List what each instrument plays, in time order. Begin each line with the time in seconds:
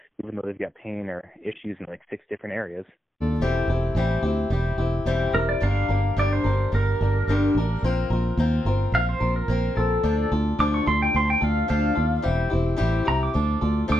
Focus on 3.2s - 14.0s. Already playing: fingered electric bass D#2, steel-string acoustic guitar D4 F4 A4, pedal steel guitar A4
3.40 fingered electric bass E1, steel-string acoustic guitar E3 G3 C4 E4 G4
3.68 fingered electric bass E1, steel-string acoustic guitar E4 G4
3.72 steel-string acoustic guitar C4
3.95 fingered electric bass A1, steel-string acoustic guitar E3 G3 C4 E4 G4
4.22 fingered electric bass D2, steel-string acoustic guitar C4 E4 G4
4.50 fingered electric bass E1, steel-string acoustic guitar G3 C4 E4 G4
4.78 fingered electric bass E1, steel-string acoustic guitar C4 E4 G4
5.05 fingered electric bass E1, steel-string acoustic guitar E3 G3 C4 E4 G4
5.32 fingered electric bass E1, steel-string acoustic guitar C4 E4 G4, pedal steel guitar A#4
5.49 pedal steel guitar D5
5.60 fingered electric bass G1, steel-string acoustic guitar G2 D3 G3 A#3 D4 A#4, pedal steel guitar F5
5.88 fingered electric bass G1, steel-string acoustic guitar G3 A#3 D4 A#4
6.17 fingered electric bass G1, steel-string acoustic guitar G2 D3 G3 A#3 D4 A#4, pedal steel guitar D5
6.33 pedal steel guitar C5
6.44 fingered electric bass G1, steel-string acoustic guitar G3 A#3 D4 A#4
6.72 fingered electric bass G1, steel-string acoustic guitar G3 A#3 D4 A#4, pedal steel guitar A#4
7.01 fingered electric bass G1, steel-string acoustic guitar G3 A#3 D4 A#4
7.27 fingered electric bass G1, steel-string acoustic guitar G2 D3 G3 A#3 D4 A#4
7.55 fingered electric bass A1, steel-string acoustic guitar D4 A#4
7.59 steel-string acoustic guitar G3 A#3
7.83 fingered electric bass A#1, steel-string acoustic guitar A#3 C4 F4 A#4
8.10 fingered electric bass A#1, steel-string acoustic guitar C4 F4 A#4
8.37 fingered electric bass D#2, steel-string acoustic guitar A#3 C4 F4 A#4
8.65 fingered electric bass G1, steel-string acoustic guitar C4 F4 A#4
8.92 fingered electric bass A#1, steel-string acoustic guitar A#3 C4 F4 A#4, pedal steel guitar F5
9.09 pedal steel guitar C5
9.20 fingered electric bass A#1, steel-string acoustic guitar C4 F4 A#4
9.36 pedal steel guitar A#4
9.48 fingered electric bass A#1, steel-string acoustic guitar A#3 C4 F4 A#4
9.75 fingered electric bass A#1, steel-string acoustic guitar C4 F4 A#4, pedal steel guitar A4
10.03 fingered electric bass D2, steel-string acoustic guitar D3 F3 D4 F4 A4
10.32 fingered electric bass D2, steel-string acoustic guitar D4 F4 A4
10.59 fingered electric bass D2, steel-string acoustic guitar D3 F3 D4 F4 A4, pedal steel guitar D6
10.74 pedal steel guitar C#6
10.86 fingered electric bass D2, steel-string acoustic guitar D4 F4 A4, pedal steel guitar C6
11.02 pedal steel guitar G5
11.14 fingered electric bass D2, steel-string acoustic guitar F3 D4 F4 A4, pedal steel guitar C6
11.30 pedal steel guitar G5
11.41 fingered electric bass D2, steel-string acoustic guitar D4 F4 A4, pedal steel guitar F5
11.68 fingered electric bass D2, steel-string acoustic guitar D3 F3 D4 F4 A4, pedal steel guitar F5
11.95 fingered electric bass D#2, steel-string acoustic guitar D4 F4 A4
12.22 fingered electric bass E1, steel-string acoustic guitar E3 G3 C4 E4 G4
12.50 fingered electric bass E1, steel-string acoustic guitar C4 E4 G4
12.77 fingered electric bass A1, steel-string acoustic guitar E3 G3 C4 E4 G4
13.05 fingered electric bass C2, steel-string acoustic guitar C4 E4 G4, pedal steel guitar A#5
13.23 pedal steel guitar D6
13.34 fingered electric bass D2, steel-string acoustic guitar F3 D4 F4 A4
13.61 fingered electric bass D2, steel-string acoustic guitar D4 F4 A4
13.88 fingered electric bass D2, steel-string acoustic guitar D3 F3 D4 F4 A4
13.92 pedal steel guitar D6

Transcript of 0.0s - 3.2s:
even though they've got pain or issues in like six different areas.